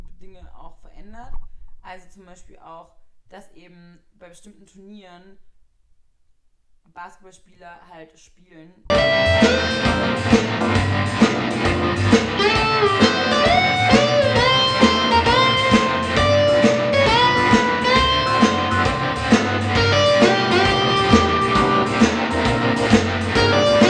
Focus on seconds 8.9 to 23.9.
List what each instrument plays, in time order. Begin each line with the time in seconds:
8.94 upright bass C2, overdriven electric guitar C3 G3, kick, closed hi-hat
8.99 overdriven electric guitar E5
9.24 upright bass F2, overdriven electric guitar C3 G3, closed hi-hat
9.38 upright bass E2, overdriven electric guitar C3 A3, closed hi-hat
9.42 overdriven electric guitar C5, snare
9.68 upright bass C2, overdriven electric guitar C3 A3, closed hi-hat
9.83 upright bass E2, overdriven electric guitar C3 A#3, tonewheel organ G3 A#3 D4 E4, kick, closed hi-hat
10.14 upright bass G2, overdriven electric guitar C3 A#3, closed hi-hat
10.28 upright bass A2, overdriven electric guitar C3 A3, kick, closed hi-hat
10.32 snare
10.60 upright bass G2, overdriven electric guitar C3 A3, tonewheel organ A3 B3 D4 F4, closed hi-hat
10.75 upright bass G1, overdriven electric guitar G2 D3, kick, closed hi-hat
11.05 overdriven electric guitar G2 D3, closed hi-hat
11.20 upright bass B1, overdriven electric guitar G2 E3, tonewheel organ A3 B3 D4 F4, snare, closed hi-hat
11.50 upright bass B1, overdriven electric guitar G2 E3, closed hi-hat
11.65 upright bass F1, overdriven electric guitar G2 F3, kick, closed hi-hat
11.95 upright bass G1, overdriven electric guitar G2 F3, closed hi-hat
12.10 upright bass C#2, overdriven electric guitar G2 E3, snare, closed hi-hat
12.39 overdriven electric guitar G2 E3 A4, closed hi-hat
12.55 upright bass D2, overdriven electric guitar D3 A3, kick, closed hi-hat
12.85 upright bass G2, overdriven electric guitar D3 A3 G4, closed hi-hat
13.00 upright bass F#2, overdriven electric guitar D3 B3 C5, tonewheel organ A3 C4 E4 F#4, snare, closed hi-hat
13.30 upright bass D2, overdriven electric guitar D3 B3 D5, snare, closed hi-hat
13.45 upright bass F#2, overdriven electric guitar D3 C4 F#5, kick, closed hi-hat
13.76 upright bass A2, overdriven electric guitar D3 C4, closed hi-hat
13.90 upright bass B2, overdriven electric guitar D3 B3 D5, kick, snare, closed hi-hat
14.22 upright bass A2, overdriven electric guitar D3 B3, closed hi-hat
14.36 upright bass C2, overdriven electric guitar C3 G3 C5, kick, closed hi-hat
14.67 overdriven electric guitar C3 G3, closed hi-hat
14.79 upright bass E2, overdriven electric guitar C3 A3 C5, tonewheel organ A#3 D4 E4 G4, snare, closed hi-hat
15.11 upright bass E2, overdriven electric guitar C3 A3 A#4, closed hi-hat
15.25 upright bass A#1, overdriven electric guitar C3 A#3 C5, kick, closed hi-hat
15.56 upright bass C2, overdriven electric guitar C3 A#3, closed hi-hat
15.71 upright bass F2, overdriven electric guitar C3 A3, kick, snare, closed hi-hat
16.02 overdriven electric guitar C3 A3, closed hi-hat
16.16 upright bass G1, overdriven electric guitar G2 D3 D5, kick, closed hi-hat
16.46 upright bass C2, overdriven electric guitar G2 D3, tonewheel organ B3 D4 F4 A4, closed hi-hat
16.61 upright bass B1, overdriven electric guitar G2 E3, snare, closed hi-hat
16.92 upright bass G1, overdriven electric guitar G2 E3 C#5, closed hi-hat
17.06 upright bass B1, overdriven electric guitar G2 F3 B4, kick, closed hi-hat
17.35 upright bass D2, overdriven electric guitar G2 F3, tonewheel organ B3 D4 F4 A4, closed hi-hat
17.50 upright bass E2, overdriven electric guitar G2 E3, kick, snare, closed hi-hat
17.80 upright bass D2, overdriven electric guitar G2 E3, closed hi-hat
17.85 overdriven electric guitar C5
17.95 upright bass D2, overdriven electric guitar D3 A3, kick, closed hi-hat
18.25 overdriven electric guitar D3 A3, tonewheel organ C4 E4 F#4 A4, closed hi-hat
18.40 upright bass F#2, overdriven electric guitar D3 B3, snare, closed hi-hat
18.70 upright bass F#2, overdriven electric guitar D3 B3, tonewheel organ C4 E4 F#4 A4, closed hi-hat
18.85 upright bass C2, overdriven electric guitar D3 C4, kick, closed hi-hat
19.16 upright bass D2, overdriven electric guitar D3 C4, closed hi-hat
19.30 upright bass G2, overdriven electric guitar D3 B3, tonewheel organ C4 E4 F#4 A4, snare, closed hi-hat
19.61 overdriven electric guitar D3 B3, closed hi-hat
19.75 upright bass G1, overdriven electric guitar G2 D3 A#4, kick, crash
19.92 overdriven electric guitar D5
20.05 upright bass C2, overdriven electric guitar G2 D3, closed hi-hat
20.19 upright bass B1, overdriven electric guitar G2 E3 G4, tonewheel organ A3 B3 D4 F4 G4, snare, closed hi-hat
20.49 upright bass G1, overdriven electric guitar G2 E3 G4, closed hi-hat
20.65 upright bass B1, overdriven electric guitar G2 F3, kick, closed hi-hat
20.94 upright bass D2, overdriven electric guitar G2 F3, closed hi-hat
21.10 upright bass E2, overdriven electric guitar G2 E3, kick, snare, closed hi-hat
21.40 upright bass B1, overdriven electric guitar G2 E3, closed hi-hat
21.55 upright bass C2, overdriven electric guitar C3 G3, tonewheel organ A3 B3 C#4 D#4 F#4, kick, closed hi-hat
21.85 overdriven electric guitar C3 G3, tonewheel organ A#3 C4 D4 E4 G4, closed hi-hat
22.00 upright bass E2, overdriven electric guitar C3 A3, snare, closed hi-hat
22.30 upright bass E2, overdriven electric guitar C3 A3, tonewheel organ A#3 C4 D4 E4 A#4, closed hi-hat
22.45 upright bass A#1, overdriven electric guitar C3 A#3, kick, closed hi-hat
22.76 upright bass C2, overdriven electric guitar C3 A#3, closed hi-hat
22.90 upright bass F#1, overdriven electric guitar C3 A3, kick, snare, closed hi-hat
23.20 overdriven electric guitar C3 A3, closed hi-hat
23.35 upright bass G1, overdriven electric guitar G2 D3 A#4, tonewheel organ A#3 C4 D#4 F#4 G#4, kick, closed hi-hat
23.53 overdriven electric guitar D5
23.65 upright bass C2, overdriven electric guitar G2 D3, tonewheel organ A3 B3 D4 F4 G4, closed hi-hat
23.80 upright bass B1, overdriven electric guitar G2 E3 G4, snare, closed hi-hat